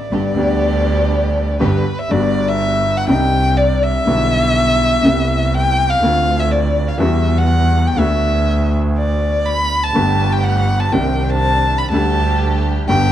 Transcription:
0.00 1.60 D5 medium
0.11 0.32 G1 soft
0.11 0.32 G2 medium
0.11 0.32 D3 soft
0.11 0.32 G3 soft
0.11 0.32 B3 soft
0.11 0.33 B3 soft
0.11 0.33 D4 soft
0.11 0.32 G4 soft
0.11 0.33 G4 medium
0.35 1.54 D2 medium
0.35 1.55 D2 medium
0.35 1.55 D3 medium
0.35 1.54 G3 medium
0.35 1.55 B3 medium
0.35 1.55 D4 medium
0.35 1.55 G4 medium
0.35 1.56 G4 medium
1.60 1.82 G1 medium
1.60 1.82 G2 medium
1.60 1.82 D3 medium
1.60 1.82 G3 medium
1.60 1.82 B3 medium
1.60 1.82 D4 medium
1.60 1.82 G4 medium
1.60 1.83 G4 medium
1.60 2.01 B4 medium
1.99 2.13 E5 medium
2.09 3.05 G1 medium
2.09 3.05 G2 medium
2.09 3.04 D3 medium
2.09 3.05 G3 soft
2.09 3.06 B3 medium
2.09 3.06 F#4 medium
2.09 2.50 D5 medium
2.49 2.99 E5 loud
2.97 3.09 F#5 medium
3.07 4.03 C2 medium
3.07 4.03 C3 medium
3.07 4.03 G3 medium
3.07 4.03 C4 medium
3.07 4.02 D4 medium
3.07 4.04 D#4 medium
3.07 3.59 G5 loud
3.57 3.85 D5 loud
3.83 5.56 E5 loud
4.05 5.00 B1 medium
4.05 5.01 B1 medium
4.05 5.00 B2 medium
4.05 4.99 D3 medium
4.05 5.00 G3 medium
4.05 5.00 B3 medium
4.05 5.01 E4 medium
5.04 5.97 C2 medium
5.04 5.97 C3 medium
5.04 5.97 A3 medium
5.04 5.98 B3 medium
5.04 5.98 E4 medium
5.54 5.92 G5 loud
5.90 6.41 F5 loud
6.02 6.95 D2 medium
6.02 6.95 D3 medium
6.02 6.95 A3 medium
6.02 6.96 C4 medium
6.02 6.96 F4 medium
6.40 6.53 E5 medium
6.52 6.90 D5 medium
6.88 7.00 F5 medium
6.98 7.93 E2 medium
6.98 7.94 E2 medium
6.98 7.93 E3 medium
6.98 7.93 G3 medium
6.98 7.94 B3 medium
6.98 7.39 E5 medium
7.02 7.94 F#4 medium
7.38 7.89 F#5 medium
7.87 8.01 G5 medium
7.97 9.85 D2 medium
7.97 9.86 D2 medium
7.97 9.86 D3 medium
7.97 9.85 A3 medium
7.97 9.86 B3 medium
7.97 9.86 F#4 medium
7.97 8.73 E5 medium
8.98 9.47 D5 medium
9.46 9.85 B5 loud
9.83 10.34 A5 loud
9.93 10.89 G1 medium
9.93 10.89 G2 medium
9.93 10.88 D3 medium
9.93 10.89 A3 medium
9.93 10.89 B3 medium
9.93 10.90 G4 medium
10.32 10.45 G5 medium
10.44 10.82 F#5 medium
10.80 10.94 A5 medium
10.92 11.87 C2 medium
10.92 11.87 C3 medium
10.92 11.86 D#3 medium
10.92 11.87 C4 medium
10.92 11.87 D4 medium
10.92 11.88 G4 medium
10.92 11.31 G5 medium
11.30 11.80 A5 loud
11.78 11.91 B5 medium
11.90 12.84 D2 medium
11.90 12.85 D2 medium
11.90 11.92 D3 medium
11.90 12.85 D3 medium
11.90 12.84 G3 medium
11.90 12.84 A3 medium
11.90 12.85 A3 medium
11.90 12.84 D4 medium
11.90 12.85 G4 medium
11.90 12.61 A5 medium
11.95 12.86 G4 medium
12.87 13.11 G1 medium
12.87 13.11 G2 medium
12.87 13.11 D3 medium
12.87 13.11 G3 medium
12.87 13.11 B3 medium
12.87 13.11 D4 medium
12.87 13.11 G4 medium
12.87 13.11 G5 loud

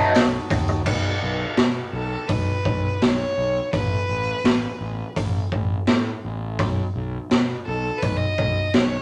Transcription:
0.00 0.21 B2 medium
0.00 0.21 F#3 medium
0.00 0.21 A3 medium
0.00 0.21 D#4 medium
0.00 0.83 D#4 medium
0.00 0.82 F#4 medium
0.00 0.82 A4 medium
0.00 0.16 B4 loud
0.00 0.82 C#5 medium
0.15 0.38 B1 medium
0.15 snare loud
0.15 open hi-hat medium
0.15 tambourine medium
0.50 0.86 D#2 medium
0.50 muted overdriven electric guitar stroke soft
0.50 kick medium
0.50 open hi-hat medium
0.50 tambourine soft
0.68 muted overdriven electric guitar stroke soft
0.68 tambourine medium
0.86 1.08 B1 medium
0.86 kick medium
0.86 crash medium
1.23 1.44 B1 medium
1.57 1.80 B2 medium
1.57 snare loud
1.57 open hi-hat soft
1.92 2.15 B1 medium
1.92 2.29 A4 medium
2.27 2.51 B1 medium
2.27 3.04 B4 medium
2.27 kick medium
2.27 open hi-hat soft
2.65 2.88 B1 medium
2.65 kick medium
3.02 3.24 B1 medium
3.02 3.73 C#5 loud
3.02 snare loud
3.02 open hi-hat soft
3.38 3.59 B1 medium
3.73 3.95 A1 medium
3.73 5.12 B4 loud
3.73 kick medium
3.73 open hi-hat soft
4.09 4.31 A1 medium
4.44 4.66 A1 medium
4.44 snare loud
4.44 open hi-hat medium
4.81 5.02 A1 medium
5.16 5.38 A1 medium
5.16 kick medium
5.16 open hi-hat soft
5.52 5.74 A1 medium
5.52 kick medium
5.87 6.10 A2 medium
5.87 snare loud
5.87 open hi-hat soft
6.25 6.59 A1 medium
6.59 6.81 B1 medium
6.59 kick medium
6.59 open hi-hat soft
6.96 7.17 B1 medium
7.31 7.54 B2 medium
7.31 snare loud
7.31 open hi-hat soft
7.66 7.89 B1 medium
7.66 7.99 A4 medium
7.98 8.19 B4 medium
8.02 8.25 B1 medium
8.02 kick medium
8.02 open hi-hat soft
8.17 8.76 D#5 medium
8.38 8.60 B1 medium
8.38 kick medium
8.74 8.96 B1 medium
8.74 9.02 C#5 medium
8.74 snare loud
8.74 open hi-hat soft

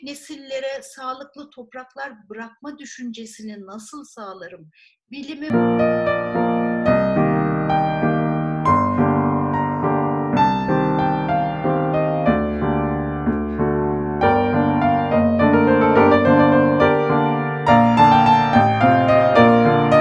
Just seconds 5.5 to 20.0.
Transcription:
5.50 6.91 A#1 soft
5.50 6.30 F3 soft
5.50 6.30 A#3 soft
5.50 6.30 A#4 soft
5.50 5.80 D5 medium
5.79 6.07 D#5 medium
6.06 6.87 D5 medium
6.34 6.84 F3 soft
6.34 6.84 A#3 soft
6.34 6.85 A#4 soft
6.86 7.15 C2 soft
6.86 7.71 D#5 medium
7.16 7.98 D#3 soft
7.16 7.99 A#3 soft
7.16 7.99 G4 soft
7.70 8.67 G5 medium
8.02 8.64 D#3 soft
8.02 8.64 A#3 soft
8.02 8.64 G4 soft
8.65 8.97 G1 soft
8.65 9.53 C6 medium
8.98 9.78 D3 soft
8.98 9.79 A#3 soft
8.98 9.79 G4 soft
9.54 9.82 A#5 soft
9.83 10.35 D3 soft
9.83 10.35 A#3 soft
9.83 10.36 G4 soft
10.33 10.65 C2 soft
10.33 10.99 A5 medium
10.68 11.59 D#3 soft
10.68 11.59 C4 soft
10.68 11.60 G4 soft
10.99 11.31 G5 medium
11.29 11.94 F5 medium
11.64 12.23 D#3 soft
11.64 12.24 C4 soft
11.64 12.24 G4 soft
11.93 12.27 D#5 medium
12.26 12.59 D2 soft
12.26 13.90 D5 soft
12.61 13.23 D3 soft
12.61 13.23 A#3 soft
12.61 13.23 G4 soft
13.26 13.58 D2 soft
13.59 14.18 D3 soft
13.59 14.19 A3 soft
13.59 14.19 F#4 soft
14.21 14.52 G1 soft
14.21 14.79 A#4 medium
14.21 14.79 D5 soft
14.21 14.83 G5 medium
14.53 15.09 D3 soft
14.53 15.09 A#3 soft
14.53 15.10 D4 soft
14.81 15.12 F5 medium
15.11 15.40 F#1 soft
15.11 15.40 D#5 medium
15.39 15.94 D3 soft
15.39 15.94 A3 soft
15.39 15.94 D4 soft
15.39 15.54 D5 medium
15.53 15.69 A#4 medium
15.67 15.83 C5 medium
15.81 15.97 A4 medium
15.96 16.26 G1 soft
15.96 16.11 D4 medium
15.96 16.11 G4 medium
15.96 16.11 A#4 medium
16.11 16.26 D5 medium
16.25 17.06 D3 soft
16.25 17.06 A#3 soft
16.25 17.07 D4 soft
16.25 16.40 C5 medium
16.39 16.54 D5 medium
16.52 16.81 C5 medium
16.80 17.63 G4 medium
16.80 17.63 A#4 medium
16.80 17.67 D5 medium
17.09 17.64 D3 soft
17.09 17.64 A#3 soft
17.09 17.64 D4 soft
17.67 17.97 A#1 medium
17.67 17.95 D5 medium
17.67 17.95 F5 medium
17.67 17.97 A#5 medium
17.97 18.50 D3 soft
17.97 18.51 A#3 soft
17.97 18.51 D4 soft
17.97 18.12 A5 medium
18.12 18.26 G5 medium
18.26 18.54 A5 medium
18.53 18.81 A1 medium
18.53 18.81 G5 medium
18.81 19.33 C3 soft
18.81 19.33 C4 soft
18.81 19.33 F4 soft
18.81 19.08 F5 medium
19.08 19.36 D#5 medium
19.35 19.63 A#1 medium
19.35 19.64 F4 medium
19.35 19.88 A#4 medium
19.35 19.91 D5 medium
19.65 20.00 D3 soft
19.65 20.00 A#3 soft
19.65 20.00 F4 medium
19.92 20.00 D#5 medium

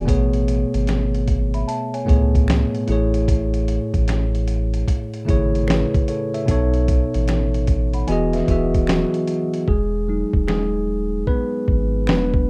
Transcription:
0.00 0.10 E3 medium
0.00 0.10 F#4 medium
0.00 0.10 E5 medium
0.05 0.64 A1 loud
0.05 1.28 B2 medium
0.05 1.28 A3 medium
0.05 1.29 B3 medium
0.05 1.29 G#4 medium
0.05 kick medium
0.09 1.30 C#5 medium
0.09 closed hi-hat medium
0.33 closed hi-hat soft
0.48 closed hi-hat medium
0.74 1.64 G#1 medium
0.74 closed hi-hat medium
0.87 finger snap medium
0.87 snare medium
0.87 closed hi-hat medium
1.15 closed hi-hat soft
1.28 kick medium
1.28 closed hi-hat medium
1.54 1.67 E5 medium
1.54 1.68 B5 medium
1.54 closed hi-hat soft
1.68 1.92 E5 medium
1.68 1.92 A5 medium
1.68 closed hi-hat medium
1.94 2.84 C#5 medium
1.94 2.84 G#5 medium
1.94 closed hi-hat soft
2.05 2.65 C#2 medium
2.05 2.86 A2 medium
2.05 2.87 A3 medium
2.05 2.88 B3 medium
2.05 2.88 G#4 medium
2.05 kick medium
2.09 2.89 C#5 medium
2.09 closed hi-hat medium
2.35 kick medium
2.35 closed hi-hat soft
2.48 finger snap medium
2.48 snare loud
2.48 closed hi-hat medium
2.75 closed hi-hat soft
2.87 3.79 A1 medium
2.87 4.18 A2 medium
2.87 4.18 A3 medium
2.87 4.19 E4 medium
2.87 4.20 G#4 medium
2.87 closed hi-hat medium
2.92 4.20 C#5 medium
3.14 closed hi-hat medium
3.28 kick loud
3.28 closed hi-hat medium
3.54 closed hi-hat soft
3.68 closed hi-hat medium
3.94 4.84 A1 medium
3.94 kick medium
3.94 closed hi-hat soft
4.08 finger snap medium
4.08 snare medium
4.08 closed hi-hat medium
4.35 closed hi-hat soft
4.48 closed hi-hat medium
4.74 closed hi-hat soft
4.88 kick medium
4.88 closed hi-hat medium
5.14 closed hi-hat soft
5.25 5.85 G#1 medium
5.25 6.20 C#3 medium
5.25 6.21 A3 medium
5.25 6.22 E4 medium
5.25 5.67 G#4 medium
5.25 kick medium
5.25 closed hi-hat medium
5.30 5.69 C#5 loud
5.55 closed hi-hat soft
5.67 6.06 G#4 medium
5.67 6.06 B4 medium
5.67 finger snap medium
5.67 snare loud
5.67 closed hi-hat medium
5.94 kick loud
5.94 closed hi-hat soft
6.08 6.33 A4 medium
6.08 6.33 C#5 medium
6.08 closed hi-hat medium
6.34 6.50 C#5 medium
6.34 6.72 E5 medium
6.34 closed hi-hat soft
6.46 7.05 B1 loud
6.46 7.68 B2 medium
6.46 7.69 B3 medium
6.46 7.69 D#4 medium
6.46 kick medium
6.46 closed hi-hat medium
6.50 7.70 A4 medium
6.50 7.71 C#5 loud
6.74 closed hi-hat soft
6.88 kick medium
6.88 closed hi-hat medium
7.14 8.05 A1 medium
7.14 closed hi-hat medium
7.28 finger snap medium
7.28 snare medium
7.28 closed hi-hat medium
7.54 closed hi-hat soft
7.67 kick medium
7.67 closed hi-hat medium
7.93 8.08 F#5 medium
7.93 8.08 B5 medium
7.93 closed hi-hat soft
8.07 8.43 E1 loud
8.07 8.42 E3 medium
8.07 8.43 B3 medium
8.07 8.43 F#4 medium
8.07 8.44 G#4 medium
8.07 8.32 D#5 medium
8.07 8.32 G#5 medium
8.07 closed hi-hat medium
8.12 8.45 D#5 medium
8.33 9.50 B4 medium
8.33 9.50 E5 medium
8.33 snare soft
8.33 closed hi-hat soft
8.47 9.04 D#1 medium
8.47 9.41 E3 medium
8.47 9.42 B3 medium
8.47 8.86 F#4 medium
8.47 9.43 G#4 medium
8.47 kick medium
8.47 closed hi-hat medium
8.51 9.43 E5 loud
8.74 kick medium
8.74 closed hi-hat soft
8.87 9.65 F#3 medium
8.87 9.70 F#4 medium
8.87 finger snap medium
8.87 snare loud
8.87 closed hi-hat medium
9.14 closed hi-hat soft
9.27 closed hi-hat medium
9.54 closed hi-hat medium
9.68 10.24 E1 loud
9.68 10.08 G#3 medium
9.68 10.46 G#4 loud
9.68 kick medium
10.08 10.66 F#3 medium
10.08 10.48 G#3 soft
10.08 10.66 D#4 medium
10.33 11.24 D#1 medium
10.33 kick medium
10.48 11.25 G#3 medium
10.48 11.30 G#4 medium
10.48 finger snap medium
10.48 snare medium
11.27 12.05 B3 medium
11.27 12.04 B4 loud
11.27 kick medium
11.68 12.10 G#1 medium
11.68 kick medium
12.07 12.49 E1 loud
12.07 12.49 F#3 medium
12.07 12.49 G#3 soft
12.07 12.49 B3 medium
12.07 12.49 D4 medium
12.07 12.49 B4 medium
12.07 finger snap medium
12.07 snare loud
12.34 kick loud

